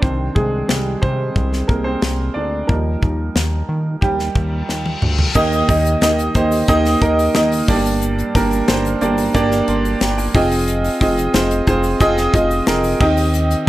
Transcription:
0.02 C2 D#3 C4 D4 C5, kick
0.35 C2 G#3 G#4, kick
0.68 C2 G3 G4, snare
1.02 C3 C4 C5, kick
1.36 C2, kick
1.53 snare
1.68 C2 A#3 A#4, kick
1.84 C4 C5
2.02 C2, snare
2.34 D2 D4 D5
2.67 D#2 F3 G3 A#3 D#4 A#4, kick
3.03 D#2, kick
3.35 D#2, snare
3.69 D#3
4.01 D#2 G3 G4, kick, reverse cymbal
4.19 snare
4.35 D#2, kick
4.69 D#2, snare
4.86 high tom
5.02 D2, mid tom
5.19 floor tom
5.35 D#2 D#3 A#3 D#4 G4 D#5, kick, crash, shaker
5.52 open hi-hat, shaker
5.69 D#2 A#3 D#4 G4 D#5, kick, hi-hat pedal, open hi-hat, shaker
5.85 hi-hat pedal, open hi-hat, shaker
6.02 D#2 A#3 D#4 G4 D#5, snare, hi-hat pedal, open hi-hat, shaker
6.18 hi-hat pedal, open hi-hat, shaker
6.35 D#2 A#3 D#4 G4 C5, kick, hi-hat pedal, open hi-hat, shaker
6.52 hi-hat pedal, open hi-hat, shaker
6.68 D#2 A#3 D#4 G4 D#5, kick, hi-hat pedal, open hi-hat, shaker
6.85 snare, hi-hat pedal, open hi-hat, shaker
7.02 D#2 A#3 D#4 G4 A#4, kick, hi-hat pedal, open hi-hat
7.19 hi-hat pedal, open hi-hat, shaker
7.35 D#2 A#3 D#4 G4 D#5, snare, hi-hat pedal, open hi-hat, shaker
7.52 hi-hat pedal, open hi-hat, shaker
7.68 G1 G2 A#3 D4 G4 D5, kick, hi-hat pedal, open hi-hat
7.85 hi-hat pedal, open hi-hat, shaker
8.02 hi-hat pedal, open hi-hat, shaker
8.18 hi-hat pedal, shaker
8.35 G1 A#3 D4 G4 A#4, kick, hi-hat pedal, open hi-hat, shaker
8.51 open hi-hat, shaker
8.68 G1 A#3 D4 G4 C5, snare, hi-hat pedal, open hi-hat, shaker
8.85 hi-hat pedal, open hi-hat, shaker
9.01 G1 A#3 D4 G4 D5, hi-hat pedal, open hi-hat, shaker
9.18 hi-hat pedal, open hi-hat, shaker
9.34 G1 A#3 D4 G4 D5, kick, hi-hat pedal, open hi-hat, shaker
9.51 snare, hi-hat pedal, shaker
9.68 G1 C6, hi-hat pedal, open hi-hat
9.85 open hi-hat, shaker
10.01 G1 G5 A#5, snare, hi-hat pedal, open hi-hat, shaker
10.18 G5, hi-hat pedal, open hi-hat, shaker
10.34 F1 C4 F4 G#4 D#5, kick, hi-hat pedal, open hi-hat
10.51 hi-hat pedal, open hi-hat, shaker
10.68 hi-hat pedal, open hi-hat, shaker
10.84 hi-hat pedal, open hi-hat, shaker
11.01 F1 C4 F4 G#4 D#5, kick, hi-hat pedal, open hi-hat, shaker
11.17 hi-hat pedal, open hi-hat, shaker
11.34 F1 C4 F4 G#4 C5, snare, hi-hat pedal, open hi-hat, shaker
11.51 hi-hat pedal, shaker
11.67 F1 C4 F4 G#4 C5, kick, hi-hat pedal, open hi-hat, shaker
11.83 open hi-hat, shaker
12.00 F1 C4 F4 G#4 D#5, kick, hi-hat pedal, open hi-hat, shaker
12.17 snare, hi-hat pedal, shaker
12.34 F1 C4 F4 G#4 D#5, kick, hi-hat pedal, open hi-hat
12.51 open hi-hat, shaker
12.67 F1 C4 F4 G#4 A#4, snare, hi-hat pedal, open hi-hat, shaker
12.84 hi-hat pedal, open hi-hat, shaker
13.00 D#2 D#3 C4 D#4 G4 D#5, kick, crash
13.17 hi-hat pedal, open hi-hat, shaker
13.34 hi-hat pedal, open hi-hat, shaker
13.51 hi-hat pedal, shaker

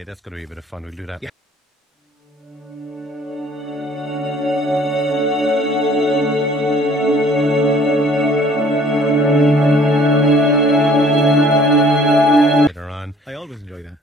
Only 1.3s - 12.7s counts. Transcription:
1.90 D3 D4
1.99 A4
2.08 C#5
2.35 F#5
3.30 E5
7.96 G#5
12.50 G#6

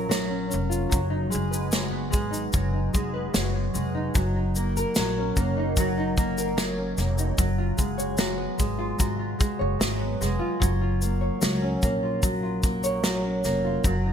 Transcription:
Already playing: A#1 C#4 F4 A#4
0.09 F#3, snare, shaker
0.29 C#4
0.50 F1 C#4, shaker
0.70 F4, shaker
0.89 F#1 F#3, kick, shaker
1.10 D#4
1.30 G#3, shaker
1.34 F#1
1.51 B4, shaker
1.71 F#3, snare, shaker
1.91 B3
2.11 G#1 G#3, kick, shaker
2.31 D#4, shaker
2.53 F#1 F#3, kick, shaker
2.73 D#4
2.93 F1 G#3, kick, shaker
3.14 B4
3.34 F#1 F#3, snare, shaker
3.54 B3
3.74 F1 G#3, shaker
3.95 D#4
4.14 F#1 F#3, kick, shaker
4.36 D#4
4.55 A#3, shaker
4.77 A#4, shaker
4.95 A#1 F#3, snare, shaker
5.18 C#4
5.37 F#1 A#3, kick, shaker
5.57 D#4
5.77 F#3, kick, shaker
5.98 D#4
6.17 A#3, kick, shaker
6.38 A#4, shaker
6.57 F#3, snare, shaker
6.77 C#4
6.97 F1 A#3, snare, shaker
7.18 D#4, shaker
7.38 F#1 F#3, kick, shaker
7.58 F4
7.77 F#1 G#3, kick, shaker
7.98 C#5, shaker
8.18 F#3, snare, shaker
8.38 B3
8.58 G#1 G#3, kick, shaker
8.79 F4
8.98 G#1 F#3, kick, shaker
9.19 F4
9.39 G#3, muted upright bass stroke, kick, shaker
9.59 F#1 C#5
9.79 G#1 F#3, snare, shaker
10.00 B3
10.21 F1 G#3, snare, shaker
10.39 F4
10.60 F#1 F#3, kick, shaker
10.82 F4
11.02 A#3, shaker
11.21 C#5
11.41 C#2 F#3, snare, shaker
11.62 C#4
11.82 A#1 A#3, kick, shaker
12.03 F4
12.23 F#3, kick, shaker
12.43 F4
12.63 A#3, kick, shaker
12.84 C#5, shaker
13.03 F#3, snare, shaker
13.23 C#4
13.44 F1 A#3, snare, shaker
13.65 F4
13.84 F#1 F#3, kick, shaker
14.06 D#4

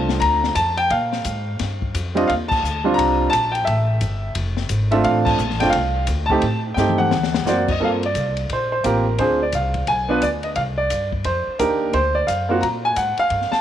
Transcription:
Already playing: C2 A3 C4 D4 F4
0.09 snare
0.20 D2 A#5, kick, ride
0.44 snare
0.55 F2 A5, kick, hi-hat pedal, ride
0.77 G5, ride
0.90 A#2 F5, kick, ride
1.13 snare
1.25 G#2, kick, hi-hat pedal, ride
1.59 G2, kick, snare, ride
1.82 kick
1.94 F2, kick, hi-hat pedal, ride
2.15 G3 C4 D4 F4 D#5, ride
2.28 D#2 F5, kick, ride
2.48 A5, kick, crash
2.63 D2, hi-hat pedal
2.84 G3 C4 D4 F4
2.94 A#5
2.98 C2, kick, ride
3.30 A#1 A5, kick, hi-hat pedal, ride
3.52 G5, ride
3.65 A1 E5, kick, ride
4.01 G1, kick, hi-hat pedal, ride
4.35 F1, kick, ride
4.57 snare
4.69 G#1, kick, hi-hat pedal, ride
4.91 A3 C4 D4 F4 E5, ride
5.04 A1 F5, kick, ride
5.25 A5, kick, crash
5.38 A#1, hi-hat pedal
5.50 A1, snare
5.60 F1 A3 C4 D4 F4 G5, snare, ride
5.70 C2 F5, kick, ride
6.07 D2, kick, hi-hat pedal, ride
6.26 A3 A5, kick
6.30 C4 D#4 G4
6.42 A2, kick, ride
6.74 G2 A3 C4 G5, snare, hi-hat pedal
6.78 D#4 G4
6.89 mid tom
6.98 F#5, mid tom
7.11 D2, snare
7.23 snare
7.34 snare
7.45 F#2 A#3 C4 F#4 C5 D5, snare, hi-hat pedal
7.68 D#5, kick, crash
7.80 G2 A#3 C4 F4 A4
7.84 F5
8.03 D5, ride
8.15 C2, kick, hi-hat pedal, ride
8.37 ride
8.50 A#1 C5, kick, ride
8.72 C5
8.84 A1 A#3 C4 F4 G4 A#4, kick, hi-hat pedal, ride
9.18 D2 C4 D4 F4 G#4 C5, kick, ride
9.43 D5
9.52 C2 F5, kick, hi-hat pedal, ride
9.74 kick, ride
9.87 B1 G#5, kick, ride
10.08 B3 D4 F4 B4
10.22 D2 D5, kick, hi-hat pedal, ride
10.43 D#5, ride
10.56 C2 F5, kick, ride
10.78 D5
10.90 G2, kick, hi-hat pedal, ride
11.12 kick
11.24 F2 C5, kick, ride
11.47 muted upright bass stroke
11.59 D#2 A#3 D4 D#4 G4 A#4, kick, hi-hat pedal, ride
11.93 D2 C5, kick, ride
12.15 D5
12.27 F#2 F5, kick, hi-hat pedal, ride
12.49 A#3 C4 F4 F#4
12.61 A#2 A#5, kick, ride
12.85 G#5
12.96 G#2 F#5, kick, hi-hat pedal, ride
13.17 F5, muted upright bass stroke, ride
13.30 G2, kick, ride
13.41 snare
13.52 A5, muted upright bass stroke, snare

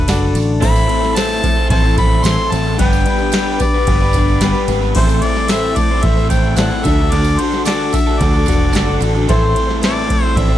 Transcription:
Already playing: B4
0.08 F#1 D3 A3 D4 F#4 A4 D5 F#5, snare, ride, tambourine
0.35 A1, ride, tambourine
0.60 A1 A2 E3 A3 C4 E4 A4 C5 B5, kick, tambourine, crash
0.76 tambourine
0.88 A3 C4 E4 C5, ride, tambourine
1.01 C4 E4 C5, snare, tambourine
1.14 A2 E3 A3 C4 E4 A4 C5 A5, snare, ride, tambourine
1.43 A3 C4 E4 A4, muted overdriven electric guitar stroke, kick, ride, tambourine
1.57 C4 E4 C5
1.70 A1 A3 C4 E4 A4 C5 A5, kick, ride
1.83 C4 E4 C5, tambourine
1.97 A3 C4 E4 A4 C5 B5, kick, ride, tambourine
2.11 tambourine
2.23 A1 A2 E3 A3 C4 E4 A4 C5 C6, snare, ride, tambourine
2.37 C4 E4 C5
2.51 A1 A3 C4 E4 C5 A5, ride, tambourine
2.65 C4 E4 C5, tambourine
2.77 G1 G3 B3 D4 G4 B4 G5, kick, ride, tambourine
2.93 tambourine
3.05 G3 B3 D4 B4, ride, tambourine
3.18 B3 D4 B4, tambourine
3.32 G3 B3 D4 G4 B4, snare, ride, tambourine
3.36 B4
3.59 D4 G4 B4 D5, muted overdriven electric guitar stroke, kick, ride, tambourine
3.74 B3 D4 B4
3.87 G1 G3 B3 D4 G4 B4, kick, ride
4.00 B3 D4 B4, tambourine
4.13 G3 D4 G4 B4, kick, ride, tambourine
4.17 B3 B4
4.28 tambourine
4.41 G1 G3 B3 D4 G4 B4, snare, ride, tambourine
4.45 B3 B4
4.55 B3 D4 B4, tambourine
4.68 G#1 G3 B3 D4 B4, ride, tambourine
4.81 B3 D4 B4, tambourine
4.94 A1 A2 E3 A3 C4 E4 A4 C5, kick, crash, tambourine
4.98 C5
5.09 tambourine
5.22 A3 C4 E4 C5 D5, ride, tambourine
5.35 C4 E4 C5, snare, tambourine
5.48 A2 E3 A3 C4 E4 A4 C5 E5, snare, ride, tambourine
5.53 C5
5.75 A3 C4 E4 A4 D5, muted overdriven electric guitar stroke, kick, ride, tambourine
5.91 C4 E4 C5
6.01 A1 A3 C4 E4 A4 C5 E5, kick, ride
6.17 C4 E4 C5, tambourine
6.28 A3 C4 E4 A4 G5, kick, ride, tambourine
6.32 C4 E4 C5
6.44 tambourine
6.56 A1 A2 E3 A3 C4 E4 A4 D5 F#5, snare, ride, tambourine
6.60 E4 C5
6.71 C4 E4 C5, tambourine
6.82 D2 D3 A3 D4 F#4 A4 E5, kick, ride, tambourine
6.86 D4 F#4 A4 D5
7.00 D4 F#4 A4
7.12 D2 D3 D4 F#4 A4 D5, ride, tambourine
7.24 tambourine
7.38 D3 D4 F#4 C5, ride, tambourine
7.42 A4
7.52 F#4 A4, snare, tambourine
7.57 D4
7.65 D3 A3 D4 F#4 A4 D5, snare, ride, tambourine
7.69 D4 F#4 A4
7.80 tambourine
7.92 D4 F#4 A4 E5, muted overdriven electric guitar stroke, kick, ride, tambourine
8.06 D4 F#4 A4, tambourine
8.20 D2 A3 D4 F#4 A4 D5, kick, ride, tambourine
8.33 D4 F#4 A4, tambourine
8.46 E1 D3 D4 F#4 A4, kick, ride, tambourine
8.73 F#1 D3 A3 D4 F#4 A4 D5, snare, ride, tambourine
8.87 D4 F#4 A4, tambourine
9.01 A1 D3 D4 F#4 A4, ride, tambourine
9.14 D4 F#4 A4, tambourine
9.27 A1 A2 E3 A3 C4 E4 A4 C5, kick, ride
9.54 A3 C4 E4 C5, ride
9.67 C4 E4 C5, snare
9.81 A2 E3 A3 C4 E4 A4 C5 D5, snare, ride
10.08 A3 C4 E4 A4, muted overdriven electric guitar stroke, kick, ride
10.21 C4 E4 C5
10.36 A1 A3 C4 E4 A4 D5 E5, kick, ride
10.49 C4 E4 C5

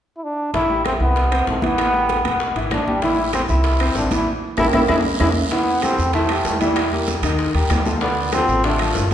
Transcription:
0.17 E4
0.24 D4
0.54 A1 E3 E4, high bongo, high conga, high timbale
0.70 G3 G4, high conga
0.85 C4, high bongo, high conga, high timbale, claves
1.00 C2 B3 E4 E5, high conga
1.16 high bongo, high conga, high timbale
1.31 C4 C5, high conga, high timbale, claves
1.47 A1 A3, high bongo, low bongo, high conga
1.62 E3 B3 E4, high conga, high timbale
1.78 high bongo, high conga, high timbale, claves
1.93 G3 G4, high bongo, high conga
2.09 high bongo, high conga, high timbale
2.24 E1 B3 B4, high bongo, high conga, high timbale, claves
2.40 high bongo, high conga
2.56 G#1 E3 E4, high bongo, high conga, high timbale
2.71 A1 D4, high bongo, low bongo, high conga, high timbale, claves
2.87 G3 G4, high conga
3.02 E3 E4, high bongo, high conga, high timbale, long guiro
3.18 G3 G4, high conga
3.33 C4, high bongo, high conga, high timbale, short guiro, claves
3.49 C2 E4 E5, high conga, short guiro
3.64 high bongo, high conga, high timbale, long guiro
3.80 C4 C5, high conga, high timbale, claves
3.95 A1 D4, high bongo, low bongo, high conga, short guiro
4.11 E3 E4, high conga, high timbale, short guiro
4.57 A1 E4 G4 A4, low bongo, high conga, high timbale, long guiro, claves
4.73 A1 E4 G4 A4, low bongo, high conga, high timbale, long guiro, claves
4.88 E2 D4 E4 G#4, low bongo, high conga, high timbale, long guiro, claves
5.20 E2 D4 E4 G#4, low bongo, high conga, high timbale, long guiro, claves
5.51 E3 B3 E4 E5, high bongo, high conga, high timbale, long guiro
5.68 high conga
5.82 G3 C4 G4 A4, high bongo, high conga, high timbale, short guiro, claves
5.98 E2, high conga, short guiro
6.13 E3 A3 E4 E5, high bongo, high conga, high timbale, long guiro
6.29 G3 G4 A4, high conga, high timbale, claves
6.45 E2, high bongo, low bongo, high conga, low timbale, short guiro
6.61 E3 G3 E4 E5, high conga, high timbale, short guiro
6.76 high bongo, high conga, high timbale, long guiro, claves
6.92 G3 G4 A#4, high bongo, high conga
7.07 high bongo, high conga, high timbale, short guiro
7.22 D#2 D#3 D#4 D#5, high bongo, high conga, high timbale, short guiro, claves
7.39 high bongo, high conga, long guiro
7.54 D#2 G3 G4 A#4, high bongo, high conga, high timbale
7.70 D2, high bongo, low bongo, high conga, high timbale, low timbale, short guiro, claves
7.86 F3 F4 A4, high conga, short guiro
8.01 D3 B3 D4 D5, high bongo, high conga, high timbale, long guiro
8.18 high conga
8.32 F3 C4 F4 A4, high bongo, high conga, high timbale, short guiro, claves
8.48 A1, high conga, short guiro
8.64 D3 A3 D4 D5, high bongo, high conga, high timbale, long guiro
8.79 F3 F4 A4, high conga, high timbale, claves
8.95 G1, high bongo, low bongo, high conga, short guiro

